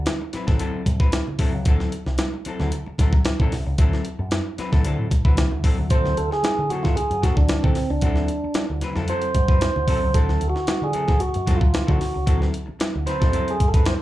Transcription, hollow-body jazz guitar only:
0.08 muted hollow-body jazz guitar stroke
0.21 muted hollow-body jazz guitar stroke
0.33 F#3 C4 E4 B4
0.47 F#3 C4 E4 A4
0.59 F#3 C4 E4 A4
0.85 muted hollow-body jazz guitar stroke
1.00 F#3 C4 E4 B4
1.13 muted hollow-body jazz guitar stroke
1.27 muted hollow-body jazz guitar stroke
1.39 F#3 C4 E4 A4
1.53 muted hollow-body jazz guitar stroke
1.67 F#3 C4 E4 A4
2.08 muted hollow-body jazz guitar stroke
2.19 muted hollow-body jazz guitar stroke
2.34 muted hollow-body jazz guitar stroke
2.46 F#3 C4 E4 A4
2.60 F#3 C4 E4 A4
2.73 muted hollow-body jazz guitar stroke
2.87 muted hollow-body jazz guitar stroke
3.00 F#3 C4 E4 A4
3.14 muted hollow-body jazz guitar stroke
3.27 muted hollow-body jazz guitar stroke
3.41 F#3 C4 E4 A4
3.53 muted hollow-body jazz guitar stroke
3.67 muted hollow-body jazz guitar stroke
3.79 F#3 C4 E4 A4
4.19 muted hollow-body jazz guitar stroke
4.32 muted hollow-body jazz guitar stroke
4.46 muted hollow-body jazz guitar stroke
4.58 F#3 C4 E4 B4
4.72 F#3 C4 E4 A4
4.85 F#3 C4 E4 A4
5.11 muted hollow-body jazz guitar stroke
5.25 F#3 C4 E4 B4
5.38 muted hollow-body jazz guitar stroke
5.52 muted hollow-body jazz guitar stroke
5.64 F#3 C4 E4 A4
5.78 muted hollow-body jazz guitar stroke
5.90 F#3 C4 E4 A4
6.31 muted hollow-body jazz guitar stroke
6.44 muted hollow-body jazz guitar stroke
6.59 muted hollow-body jazz guitar stroke
6.72 F#3 C4 E4 A4
6.85 F#3 C4 E4 A4
6.97 muted hollow-body jazz guitar stroke
7.11 muted hollow-body jazz guitar stroke
7.22 F#3 C4 E4 A4
7.37 muted hollow-body jazz guitar stroke
7.50 muted hollow-body jazz guitar stroke
7.64 F#3 C4 E4 A4
7.77 muted hollow-body jazz guitar stroke
7.91 muted hollow-body jazz guitar stroke
8.03 F#3 C4 E4 A4
8.44 muted hollow-body jazz guitar stroke
8.56 muted hollow-body jazz guitar stroke
8.70 muted hollow-body jazz guitar stroke
8.82 F#3 C4 E4 B4
8.96 F#3 C4 E4 A4
9.08 F#3 C4 E4 A4
9.36 muted hollow-body jazz guitar stroke
9.49 F#3 C4 E4 B4
9.62 muted hollow-body jazz guitar stroke
9.75 muted hollow-body jazz guitar stroke
9.88 F#3 C4 E4 A4
10.02 muted hollow-body jazz guitar stroke
10.15 F#3 C4 E4 A4
10.55 muted hollow-body jazz guitar stroke
10.68 muted hollow-body jazz guitar stroke
10.81 muted hollow-body jazz guitar stroke
10.94 F#3 C4 E4 A4
11.07 F#3 C4 E4 A4
11.20 muted hollow-body jazz guitar stroke
11.35 muted hollow-body jazz guitar stroke
11.46 F#3 C4 E4 A4
11.61 muted hollow-body jazz guitar stroke
11.74 muted hollow-body jazz guitar stroke
11.87 F#3 C4 E4 A4
12.00 muted hollow-body jazz guitar stroke
12.14 muted hollow-body jazz guitar stroke
12.26 F#3 C4 E4 A4
12.66 muted hollow-body jazz guitar stroke
12.79 muted hollow-body jazz guitar stroke
12.93 muted hollow-body jazz guitar stroke
13.06 F#3 C4 E4 B4
13.20 F#3 C4 E4 A4
13.32 F#3 C4 E4 A4
13.60 muted hollow-body jazz guitar stroke
13.75 F#3 C4 E4 B4
13.87 muted hollow-body jazz guitar stroke

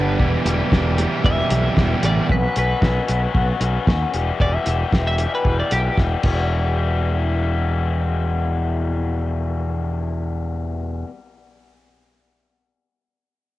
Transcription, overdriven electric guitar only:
Already playing: G2 D3 G3 B3 D4 G4
0.19 E2 B2 E3 G3 E4 G4
0.44 E2 B2 E3 G3 E4 G4
0.71 E2 B2 E3 G3 E4 G4
0.97 E2 B2 E3 G3 E4 G4
1.23 E2 B2 E3 G3 E4 G4
1.50 E2 B2 E3 G3 E4 G4
1.76 E2 B2 E3 G3 E4 G4
2.02 E2 B2 E3 G3 E4 G4
2.28 B2 F#3 B3 C#4 F#4
2.55 B2 F#3 B3 C#4 F#4
2.80 B2 F#3 B3 C#4 F#4
3.06 B2 F#3 B3 C#4 F#4
3.33 B2 F#3 B3 C#4 F#4
3.60 B2 F#3 B3 C#4 F#4
3.85 B2 F#3 B3 C#4 F#4
4.12 E2 B2 E3 G3 B3 G4
4.39 E2 B2 E3 G3 B3 G4
4.65 E2 B2 E3 G3 B3 G4
4.90 E2 B2 E3 G3 B3 G4
5.17 E2 B2 E3 G3 B3 G4
5.44 E2 B2 E3 G3 B3 G4
5.70 E2 B2 E3 G3 B3 G4
5.97 E2 B2 E3 G3 B3 G4
6.22 E2 B2 E3 G3 B3
6.26 E4

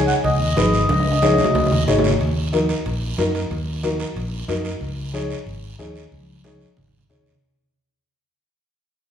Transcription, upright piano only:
Already playing: D#4 G#4 C#5
0.57 D#4 G#4 B4
1.22 D#4 G#4 C#5
1.87 D#4 G#4 C#5
2.53 D#4 F#4 A#4
3.18 D#4 F#4 A#4
3.83 D#4 F#4 A#4
4.48 D#4 F#4 A#4
5.13 D#4 G#4 C#5
5.79 D#4 G#4 C#5
6.44 D#4 G#4 C#5
7.09 D#4 G#4 C#5

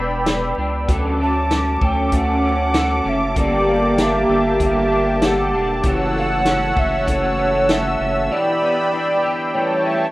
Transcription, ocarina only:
Already playing: B4
1.23 A5
1.84 G5
2.16 F#5
3.09 E5
3.39 D5
4.02 E5
4.64 E5
5.25 F#5
6.19 F#5
6.79 E5
7.10 C#5
7.72 E5
8.32 D5
8.94 D5
9.54 C#5
9.85 E5

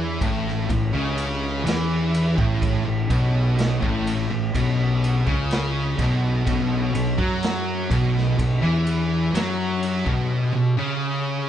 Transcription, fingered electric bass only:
Already playing: E2
0.21 A1
0.69 A1
0.95 C#2
1.65 E2
2.38 A1
2.86 A1
3.10 B1
3.82 A1
4.30 A1
4.54 B1
5.27 C#2
5.99 B1
6.47 B1
6.94 B1
7.19 F#2
7.90 B1
8.38 B1
8.63 E2
9.34 F#2
10.06 B1

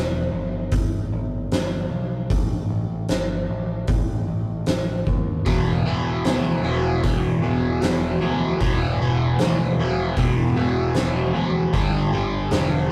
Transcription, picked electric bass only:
Already playing: E1
0.32 G1
0.72 G1
1.12 G1
1.52 G1
1.90 B1
2.30 A1
2.69 A1
3.10 G1
3.49 A1
3.88 A1
4.27 A1
4.67 A1
5.07 D#2
5.46 E1
5.86 E1
6.25 D2
6.64 E1
7.04 E1
7.44 E1
7.83 E1
8.22 D2
8.61 E1
9.00 E1
9.38 D2
9.77 E1
10.17 E1
10.56 E1
10.95 E1
11.34 D2
11.73 G1
12.13 G1
12.52 E1

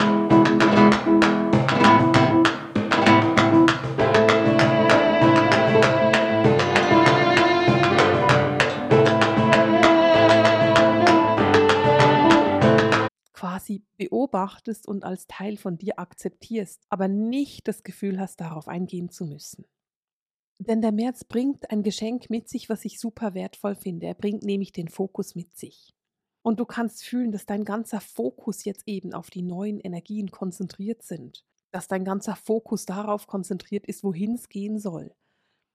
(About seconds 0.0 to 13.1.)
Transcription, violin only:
3.99 E4
4.05 F4
4.13 E4
6.45 F4
8.91 E4
11.01 F4
11.11 E4
11.19 D4
11.28 E4
11.37 D4
12.60 C4

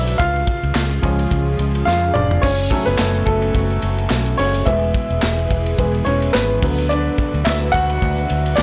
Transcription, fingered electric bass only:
Already playing: B1
0.20 C#2
0.63 C#2
0.75 C#2
1.03 C#2
1.31 C#2
1.59 C#2
1.87 F2
2.15 F1
2.43 F#1
2.87 F#1
2.99 F#1
3.27 F#1
3.55 F#1
3.83 F#1
4.11 B1
4.39 F#1
4.67 E1
5.10 E1
5.23 E1
5.50 E1
5.79 E1
6.07 E1
6.35 G#1
6.63 D2
7.34 D2
7.47 D2
7.74 D2
8.02 D2
8.31 D2
8.58 D2

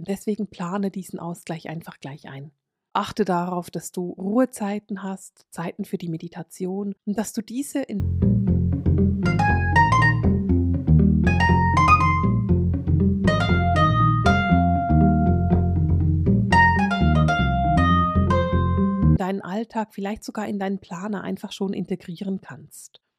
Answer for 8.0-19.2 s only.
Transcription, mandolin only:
9.26 F5
9.39 G#5
9.76 A#5
9.92 C6
10.02 A#5
11.27 G#5
11.40 A#5
11.77 C6
11.88 D#6
12.00 C6
13.28 D#5
13.40 F5
13.76 D#5
14.26 F5
16.52 A#5
16.79 G#5
16.91 F5
17.15 D#5
17.28 F5
17.77 D#5
18.30 C5

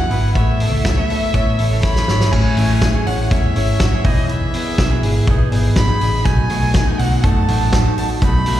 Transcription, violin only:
Already playing: F#5
0.35 E5
1.83 B5
2.32 G#5
3.06 F#5
3.31 E5
4.05 D#5
4.29 E5
5.77 B5
6.25 G#5
6.99 F#5
7.23 A5
7.97 A5
8.22 B5

